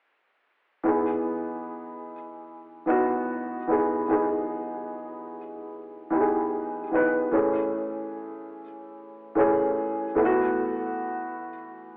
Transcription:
upright piano
0.83 E3 B3 D#4 G#4
2.86 E3 B3 D#4 F#4
3.67 E3 B3 D#4 G#4
4.08 E3 B3 D#4 G#4
6.10 E3 B3 D#4 G4
6.20 G#4
6.91 E3 B3 D#4
6.95 B4
7.31 E3 A3 C#4 G#4
9.35 E3 A3 C#4 G#4
10.15 E3 A3 B3 E4
10.25 F#4

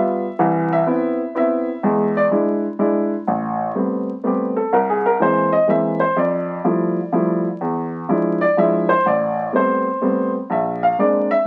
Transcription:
upright piano
Already playing: G3 B3 F4 E5
0.39 C2 E3
0.73 E5
0.86 B3 C4 E4
1.35 B3 C4 E4 E5
1.83 E2 G#3
2.17 D5
2.31 G#3 D4 E4
2.79 G#3 D4 E4
3.27 A1
3.75 G3 A3 B3 C4
4.24 G3 A3 B3 C4 G4
4.57 A4
4.73 C2 A#4
4.90 G#4
5.06 A#4
5.20 E3 G#3 A#3 C4 C5
5.52 D#5
5.68 E3 G#3 A#3 C4 E5
6.00 C5
6.16 F2 D5
6.64 F3 G3 A3 E4
7.12 F3 G3 A3 E4
7.61 E2
8.09 F3 G#3 D4 E4
8.41 D5
8.57 F3 G#3 D4 E4 E5
8.89 C5
9.06 A1 D5
9.53 G3 A3 B3 C4 C5
10.01 G3 A3 B3 C4
10.50 A#1 E5
10.83 F5
10.99 G#3 A#3 C4 D4 D5
11.31 E5

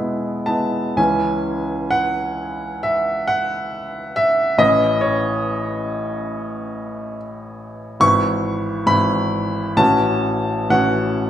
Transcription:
grand piano
Already playing: B2 G#3 B3 E4
0.46 G#3 B3 E4 A5
0.96 C#2 E3 C#4 E4 G#5
1.91 F#5
2.83 E5
3.28 F#5
4.16 E5
4.58 A1 E3 C#4 E4 D#5
5.01 C#5
8.00 G#1 E3 E4 C#6
8.86 G#1 E3 E4 B5
9.77 A1 E3 C#4 F#4 A5
10.69 A1 E3 C#4 F#4 F#5

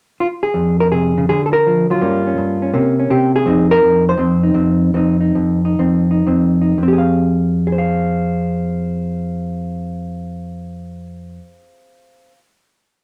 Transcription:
hollow-body jazz guitar
0.20 F4
0.43 G#4
0.54 F2
0.80 A#4
0.91 C3 G#4
1.18 C#3
1.29 D3 G#4
1.46 A4
1.53 A#4
1.67 F3
1.90 F#3 F4
2.01 G2 A#3 C#4
2.27 C#4
2.38 G2
2.62 C#4
2.74 C3 A#3 C#4
2.99 C#4
3.10 C3 G4
3.36 G#4
3.46 F2 C4 D#4
3.71 A#4
3.82 F2
4.09 C5
4.17 F2 C4
4.43 D#4
4.54 F2 C4
4.94 F2 C4 D#4
5.21 D#4
5.35 F2
5.65 D#4
5.79 F2 C4
6.11 D#4
6.27 F2 C4
6.61 D#4
6.78 F2
6.83 C4
6.88 G4
6.93 G#4
6.98 F5
7.67 G#4
7.72 C5
7.78 F5

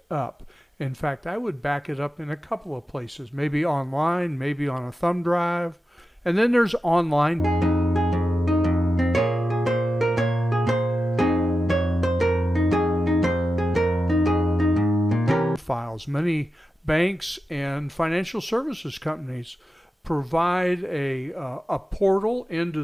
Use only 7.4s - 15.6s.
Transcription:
hollow-body jazz guitar
Already playing: F2 D#4
7.44 G#4
7.62 F2 D#4
7.96 G#4
8.13 F2
8.47 D#4
8.64 F2
8.99 C4
9.15 A#2 A#3 F4 G#4 C#5
9.50 G#4
9.66 A#2 C5
10.01 A#4
10.17 A#2 C#5
10.52 G#4
10.67 A#2 C5
11.19 F2 C4 D#4 G#4
11.70 F2 C#5
12.03 C5
12.20 F2 A#4
12.55 D#4
12.71 F2 G#4
13.07 D#4
13.23 F2 C5
13.58 G#4
13.75 F2 A#4
14.10 D#4
14.26 F2 G#4
14.60 D#4
14.76 G#2
15.11 A#2
15.28 C3 E3 C#4 G4 A#4

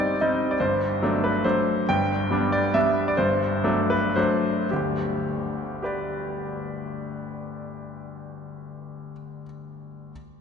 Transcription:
grand piano
Already playing: G3 C4 D#4 D5
0.21 G3 C4 D#4 D#5
0.51 D5
0.60 G1 G2 C5
1.02 F#3 A3 D4
1.24 B4
1.44 F#3 A3 D4 C5
1.89 G1 G2 G5
2.31 G3 B3 D4
2.52 D5
2.74 G3 B3 D4 E5
3.08 D5
3.17 G1 G2 C5
3.64 F#3 A3 D4
3.90 B4
4.16 F#3 A3 D4 C5
4.71 G1 D2 G4
5.82 G4 B4 D5

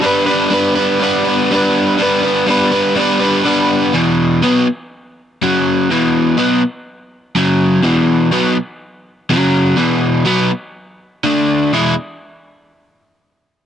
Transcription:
overdriven electric guitar
0.02 G3 B3 D4
0.06 B4
0.26 B3 B4
0.30 D4
0.50 G3 B3 D4 B4
0.75 B3 B4
0.79 D4
0.99 G3 B3 D4 B4
1.24 B3 B4
1.28 D4
1.51 G3 B3 D4
1.55 B4
1.98 G3 B3 D4
2.03 B4
2.22 B3 B4
2.26 D4
2.47 G3 B3 D4
2.51 B4
2.71 B3 B4
2.76 D4
2.95 G3 B3 D4
2.99 B4
3.19 B3 B4
3.24 D4
3.44 G3 B3 D4 B4
3.93 E2 B2 E3
4.42 B2 F#3 B3
5.42 F#2 C#3 F#3
5.90 E2 B2 E3
6.37 B2 F#3 B3
7.35 F#2 C#3 F#3
7.82 E2 B2 E3
8.31 B2 F#3 B3
9.30 F#2 C#3 F#3
9.77 E2 B2 E3
10.25 B2 F#3 B3
11.24 D3 A3 D4
11.73 E2 B2 E3 G#3 B3 E4

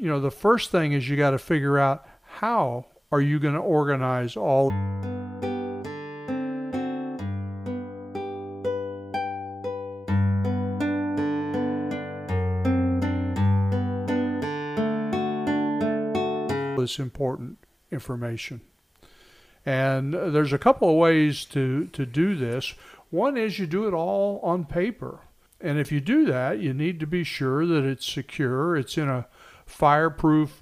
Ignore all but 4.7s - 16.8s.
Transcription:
nylon-string guitar
Already playing: G2
5.03 B3
5.42 B3 G4
5.84 D3
6.28 C4
6.73 C4 F#4
7.19 G2
7.66 B3
8.15 G4
8.64 B4
9.14 G5
9.64 B4
10.08 G2
10.45 B3
10.80 D4
11.17 D3
11.54 B3
11.91 D4
12.29 F#2
12.65 C4
13.02 C4 D4
13.36 G2
13.72 B3
14.08 B3 D4
14.42 D3
14.77 A3
15.13 F#4
15.47 D4
15.81 A3
16.15 F#4
16.49 C#3

